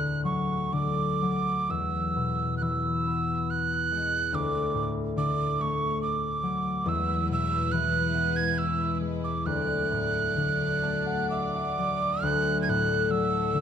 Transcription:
0.00 1.75 D2 soft
0.00 0.72 D3 soft
0.00 0.24 F#6 medium
0.24 0.79 F#3 soft
0.24 0.74 C#6 medium
0.73 1.75 D3 soft
0.73 1.72 D6 medium
1.22 1.75 F#3 soft
1.70 4.38 E2 soft
1.70 2.55 E6 medium
2.16 4.38 B2 soft
2.57 4.38 E3 soft
2.57 2.64 F#6 soft
2.63 3.52 E6 medium
3.07 6.17 B3 soft
3.50 4.36 F#6 medium
3.92 4.38 G#3 soft
4.33 6.91 D2 soft
4.33 4.92 D6 medium
4.74 5.22 A2 soft
5.17 6.91 D3 soft
5.17 5.63 D6 medium
5.59 8.92 A3 soft
5.59 6.02 C#6 medium
6.02 6.90 D6 medium
6.43 6.91 F#3 soft
6.84 9.51 E2 medium
6.84 9.43 G#3 medium
6.84 9.43 E4 medium
6.84 9.43 B4 medium
6.89 7.31 E6 medium
7.29 9.51 B2 soft
7.29 7.73 E6 medium
7.72 9.51 E3 soft
7.72 8.38 F#6 medium
8.14 11.25 B3 soft
8.36 8.60 G#6 medium
8.58 8.98 E6 medium
9.01 9.51 G#3 soft
9.24 9.48 D6 medium
9.45 12.22 D2 soft
9.45 12.19 F#3 medium
9.45 12.20 D4 soft
9.45 12.20 D5 medium
9.45 11.29 F#6 medium
9.91 10.41 A2 soft
10.36 12.28 D3 soft
10.83 13.61 A3 soft
10.83 12.28 A5 soft
11.06 11.54 F#5 soft
11.30 13.03 E5 soft
11.30 12.25 D6 medium
11.55 13.16 F#5 soft
11.78 12.28 F#3 soft
11.78 13.61 D5 soft
12.22 13.61 D2 medium
12.22 13.61 F#3 medium
12.22 13.61 D4 medium
12.22 13.61 A4 medium
12.22 12.61 F#6 medium
12.62 12.71 G#6 medium
12.68 13.59 A2 soft
12.68 13.05 F#6 medium
13.05 13.12 F#6 medium
13.11 13.59 F#3 soft
13.11 13.61 E6 medium
13.54 13.61 D3 soft

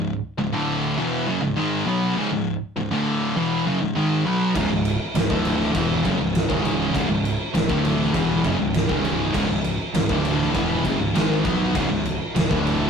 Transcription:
0.00 0.17 C#2 medium
0.00 0.17 G#2 medium
0.38 0.53 C#2 medium
0.38 0.53 G#2 medium
0.53 0.97 D2 medium
0.53 0.97 A2 medium
0.53 0.97 D3 loud
0.98 1.26 E2 loud
0.98 1.27 B2 loud
0.98 1.27 E3 loud
1.27 1.41 F#2 medium
1.27 1.42 C#3 loud
1.42 1.56 C#2 medium
1.42 1.56 G#2 medium
1.57 1.85 G#2 loud
1.57 1.86 D#3 loud
1.57 1.86 G#3 loud
1.86 2.15 B2 medium
1.86 2.16 F#3 medium
1.86 2.16 B3 medium
2.17 2.30 C#2 loud
2.17 2.31 G#2 loud
2.32 2.55 C#2 medium
2.32 2.56 G#2 medium
2.77 2.90 C#2 medium
2.77 2.91 G#2 medium
2.91 3.35 D2 loud
2.91 3.35 A2 loud
2.91 3.35 D3 medium
3.37 3.65 E2 medium
3.37 3.65 B2 loud
3.37 3.66 E3 loud
3.67 3.80 F#2 loud
3.67 3.81 C#3 loud
3.83 3.96 C#2 medium
3.83 3.95 G#2 medium
3.96 4.25 G#2 medium
3.96 4.25 D#3 medium
3.96 4.25 G#3 loud
4.26 4.55 B2 medium
4.26 4.55 F#3 medium
4.26 4.55 B3 medium
4.55 4.69 C#1 medium
4.55 4.69 C#2 loud
4.55 4.70 G#2 loud
4.55 kick loud
4.55 crash medium
4.70 4.98 C#1 medium
4.70 4.94 C#2 medium
4.70 4.94 G#2 medium
4.85 crash medium
5.14 5.28 C#1 medium
5.14 5.29 C#2 medium
5.14 5.29 G#2 medium
5.14 snare loud
5.14 crash medium
5.29 5.72 D1 loud
5.29 5.74 D2 medium
5.29 5.74 A2 medium
5.29 5.74 D3 medium
5.29 kick loud
5.45 snare soft
5.45 crash medium
5.61 snare soft
5.74 6.02 E1 loud
5.74 6.03 E2 loud
5.74 6.03 B2 loud
5.74 6.04 E3 loud
5.74 kick loud
5.74 crash medium
6.03 6.19 F#1 loud
6.03 6.18 F#2 loud
6.03 6.18 C#3 loud
6.03 kick loud
6.03 crash medium
6.19 6.47 C#1 medium
6.19 6.43 C#2 medium
6.19 6.43 G#2 medium
6.35 snare loud
6.35 crash medium
6.48 6.91 C#1 loud
6.48 6.92 C#2 medium
6.48 6.93 G#2 loud
6.48 6.93 C#3 loud
6.48 kick loud
6.65 crash medium
6.94 7.08 C#1 medium
6.94 7.08 C#2 loud
6.94 7.08 G#2 loud
6.94 kick loud
6.94 crash medium
7.09 7.37 C#1 medium
7.09 7.33 C#2 medium
7.09 7.34 G#2 medium
7.25 crash medium
7.54 7.68 C#1 medium
7.54 7.68 C#2 medium
7.54 7.69 G#2 medium
7.54 snare loud
7.54 crash medium
7.69 8.11 D1 loud
7.69 8.13 D2 medium
7.69 8.14 A2 loud
7.69 8.14 D3 loud
7.69 kick loud
7.85 crash medium
8.02 snare soft
8.14 8.42 E1 loud
8.14 8.44 E2 loud
8.14 8.44 B2 loud
8.14 8.44 E3 loud
8.14 kick loud
8.14 crash medium
8.44 8.58 F#1 loud
8.44 8.59 F#2 loud
8.44 8.59 C#3 loud
8.44 kick loud
8.44 crash medium
8.59 8.87 C#1 medium
8.59 8.83 C#2 medium
8.59 8.84 G#2 medium
8.74 snare loud
8.74 crash medium
8.89 9.31 C#1 loud
8.89 9.33 C#2 loud
8.89 9.33 G#2 loud
8.89 9.34 C#3 loud
8.89 kick loud
9.05 crash medium
9.34 9.48 C#1 medium
9.34 9.49 C#2 loud
9.34 9.49 G#2 loud
9.34 kick loud
9.34 crash loud
9.49 9.77 C#1 medium
9.49 9.74 C#2 medium
9.49 9.74 G#2 medium
9.64 crash medium
9.94 10.08 C#1 loud
9.94 10.09 C#2 medium
9.94 10.10 G#2 medium
9.94 snare loud
9.94 crash medium
10.09 10.51 D1 medium
10.09 10.53 D2 medium
10.09 10.54 A2 medium
10.09 10.54 D3 medium
10.09 kick loud
10.25 crash medium
10.41 snare soft
10.54 10.83 E1 loud
10.54 10.83 E2 loud
10.54 10.84 B2 loud
10.54 10.84 E3 loud
10.54 kick loud
10.54 crash medium
10.84 10.98 F#1 loud
10.84 10.99 F#2 loud
10.84 10.99 C#3 loud
10.84 kick loud
10.84 crash medium
10.99 11.14 C#1 medium
10.99 11.15 C#2 medium
10.99 11.14 G#2 medium
11.15 11.43 G#1 medium
11.15 11.44 G#2 loud
11.15 11.45 D#3 loud
11.15 11.45 G#3 loud
11.15 snare loud
11.15 crash medium
11.44 11.73 B1 loud
11.44 11.74 B2 medium
11.44 11.75 F#3 medium
11.44 11.75 B3 loud
11.44 kick loud
11.44 crash medium
11.75 11.89 C#1 loud
11.75 11.90 C#2 loud
11.75 11.90 G#2 loud
11.75 kick loud
11.75 crash medium
11.91 12.18 C#1 medium
11.91 12.15 C#2 medium
11.91 12.15 G#2 medium
12.05 crash medium
12.35 12.49 C#1 loud
12.35 12.50 C#2 medium
12.35 12.51 G#2 medium
12.35 snare loud
12.35 crash medium
12.51 12.90 D1 medium
12.51 12.90 D2 medium
12.51 12.90 A2 loud
12.51 12.90 D3 loud
12.51 kick loud
12.67 snare soft
12.67 crash medium

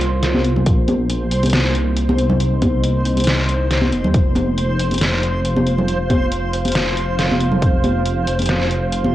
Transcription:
0.00 0.65 C2 medium
0.00 4.10 A#3 medium
0.00 0.63 F4 medium
0.00 9.15 C5 loud
0.00 9.15 C5 medium
0.00 closed hi-hat medium
0.23 snare medium
0.23 closed hi-hat medium
0.34 high conga medium
0.45 closed hi-hat medium
0.56 low conga medium
0.66 1.33 A#1 loud
0.66 4.11 D#4 medium
0.66 kick loud
0.66 closed hi-hat medium
0.88 closed hi-hat medium
0.88 high conga medium
1.10 closed hi-hat medium
1.31 3.04 C2 medium
1.31 open hi-hat medium
1.43 closed hi-hat soft
1.43 high conga medium
1.46 closed hi-hat medium
1.50 snare loud
1.50 closed hi-hat medium
1.53 closed hi-hat medium
1.75 closed hi-hat medium
1.97 closed hi-hat medium
2.09 high conga loud
2.19 closed hi-hat medium
2.30 low conga medium
2.40 closed hi-hat medium
2.62 kick medium
2.62 closed hi-hat medium
2.62 high conga medium
2.84 closed hi-hat medium
3.05 3.92 C2 medium
3.05 open hi-hat medium
3.17 closed hi-hat medium
3.17 high conga medium
3.20 closed hi-hat medium
3.24 snare loud
3.24 closed hi-hat medium
3.27 closed hi-hat medium
3.49 closed hi-hat medium
3.71 snare medium
3.71 closed hi-hat medium
3.82 high conga loud
3.92 4.03 F1 medium
3.92 closed hi-hat medium
4.04 4.13 D#2 medium
4.04 low conga medium
4.14 4.78 F1 loud
4.14 9.15 F4 medium
4.14 9.15 F5 medium
4.14 kick loud
4.14 closed hi-hat medium
4.35 closed hi-hat soft
4.35 high conga loud
4.58 closed hi-hat medium
4.79 6.52 F1 medium
4.79 open hi-hat medium
4.91 closed hi-hat soft
4.91 high conga medium
4.94 closed hi-hat medium
4.98 snare loud
4.98 closed hi-hat medium
5.01 closed hi-hat medium
5.23 closed hi-hat medium
5.45 closed hi-hat medium
5.56 high conga medium
5.66 closed hi-hat medium
5.78 low conga medium
5.88 closed hi-hat medium
6.10 kick medium
6.10 closed hi-hat soft
6.10 high conga medium
6.32 closed hi-hat medium
6.53 7.61 F1 medium
6.53 open hi-hat medium
6.65 closed hi-hat soft
6.65 high conga medium
6.68 closed hi-hat medium
6.72 snare loud
6.72 closed hi-hat medium
6.75 closed hi-hat medium
6.97 closed hi-hat soft
7.19 snare medium
7.19 closed hi-hat medium
7.31 high conga medium
7.40 closed hi-hat soft
7.51 low conga medium
7.62 8.26 F1 loud
7.62 kick loud
7.62 closed hi-hat medium
7.84 closed hi-hat medium
7.84 high conga medium
8.05 closed hi-hat medium
8.27 9.15 F1 medium
8.27 open hi-hat medium
8.39 closed hi-hat soft
8.39 high conga medium
8.42 closed hi-hat medium
8.46 snare loud
8.46 closed hi-hat medium
8.49 closed hi-hat medium
8.71 closed hi-hat medium
8.92 closed hi-hat medium
9.04 high conga medium

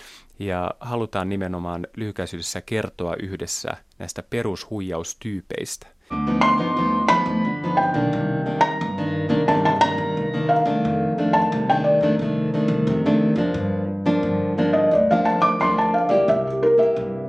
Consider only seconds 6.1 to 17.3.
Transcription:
6.10 6.52 D2 loud
6.10 6.74 D3 medium
6.10 6.43 D6 loud
6.27 6.55 F3 medium
6.27 6.55 B3 medium
6.27 6.56 D#4 medium
6.41 7.06 C6 loud
6.58 6.73 G1 medium
6.58 6.71 F3 medium
6.58 6.71 B3 medium
6.58 6.72 D#4 medium
6.77 7.20 D2 medium
6.77 7.42 G2 medium
6.77 6.98 F3 medium
6.77 6.98 B3 medium
6.77 6.98 D#4 medium
7.08 7.43 F3 medium
7.08 7.43 B3 medium
7.08 7.43 D#4 medium
7.08 7.80 B5 loud
7.26 7.41 D2 loud
7.45 7.88 G1 medium
7.45 8.10 D3 medium
7.64 7.91 F3 medium
7.64 7.92 B3 medium
7.64 7.92 D#4 medium
7.77 8.65 G5 medium
7.94 8.09 B1 medium
7.94 8.41 D#3 medium
7.94 8.41 A#3 medium
7.94 8.41 D4 medium
8.13 8.71 C2 loud
8.13 8.78 C3 medium
8.46 8.78 D#3 medium
8.46 8.78 A#3 medium
8.46 8.79 D4 medium
8.61 9.50 A#5 loud
8.81 9.45 G2 medium
8.81 9.24 G2 loud
8.98 9.27 D#3 medium
8.98 9.26 A#3 medium
8.98 9.27 D4 medium
9.29 9.45 C2 medium
9.29 9.42 D#3 medium
9.29 9.42 A#3 medium
9.29 9.43 D4 medium
9.48 9.92 G2 loud
9.48 10.13 C3 medium
9.48 9.69 D#3 medium
9.48 9.69 A#3 medium
9.48 9.69 D4 medium
9.48 9.53 A5 medium
9.65 9.70 A5 medium
9.81 10.28 D#3 medium
9.81 10.28 A#3 medium
9.81 10.28 D4 medium
9.81 10.52 A#5 loud
9.98 10.13 G2 loud
10.17 10.60 C2 medium
10.17 10.81 G2 medium
10.34 10.62 D#3 medium
10.34 10.62 A#3 medium
10.34 10.63 D4 medium
10.49 11.37 F5 medium
10.65 10.81 C2 medium
10.65 11.12 D#3 medium
10.65 11.12 A3 medium
10.65 11.13 D4 medium
10.85 11.49 F2 medium
10.85 11.42 F2 medium
11.18 11.64 D#3 medium
11.18 11.64 A3 medium
11.18 11.64 D4 medium
11.33 11.66 A5 medium
11.52 11.96 C2 loud
11.52 12.18 C3 medium
11.70 11.99 D#3 medium
11.70 11.99 A3 medium
11.70 11.99 D4 medium
11.70 11.75 G5 medium
11.84 12.83 D5 medium
12.01 12.16 F2 medium
12.01 12.14 D#3 medium
12.01 12.15 A3 medium
12.01 12.15 D4 medium
12.19 12.63 C2 medium
12.19 12.85 F2 medium
12.19 12.50 D#3 medium
12.19 12.50 A3 medium
12.19 12.50 D4 medium
12.54 13.00 D#3 medium
12.54 13.00 A3 medium
12.54 13.00 D4 medium
12.68 12.84 C2 loud
12.87 13.31 F2 medium
12.87 13.54 C3 medium
13.06 13.34 D#3 medium
13.06 13.34 A3 medium
13.06 13.34 D4 medium
13.36 13.52 F2 medium
13.36 13.84 F3 soft
13.36 13.84 A#3 medium
13.36 13.84 D4 medium
13.54 14.13 G2 loud
13.54 14.21 G2 medium
14.06 14.52 F3 medium
14.06 14.52 A#3 medium
14.06 14.52 D4 medium
14.23 14.81 G2 medium
14.23 14.89 D3 soft
14.58 14.90 F3 medium
14.58 14.90 A#3 medium
14.58 14.90 D4 medium
14.73 14.91 D#5 medium
14.91 15.35 D2 medium
14.91 15.58 G2 medium
14.91 15.09 D5 medium
15.11 15.56 F3 medium
15.11 15.56 A#3 medium
15.11 15.56 D4 medium
15.11 15.27 F5 medium
15.25 15.42 A5 medium
15.40 15.56 D2 medium
15.40 15.59 D6 medium
15.60 15.89 D2 medium
15.60 16.26 D3 soft
15.60 16.06 F3 soft
15.60 16.07 A#3 medium
15.60 16.07 D4 medium
15.60 15.77 C6 medium
15.78 15.94 A5 medium
15.94 16.11 F5 medium
16.09 16.24 C#2 medium
16.09 16.73 A#3 medium
16.09 16.74 E4 medium
16.09 16.74 G4 medium
16.09 16.27 D5 medium
16.28 16.86 C2 medium
16.28 16.94 C3 medium
16.28 16.45 E5 medium
16.47 16.63 G4 soft
16.63 16.79 A#4 medium
16.78 17.24 A#3 medium
16.78 17.24 E4 medium
16.78 17.25 G4 medium
16.78 17.29 E5 medium
16.96 17.29 C2 medium
16.96 17.29 G2 medium

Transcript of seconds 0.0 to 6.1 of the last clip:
Ja halutaan nimenomaan lyhykäisyydessä kertoa yhdessä näistä perushuijaustyypeistä,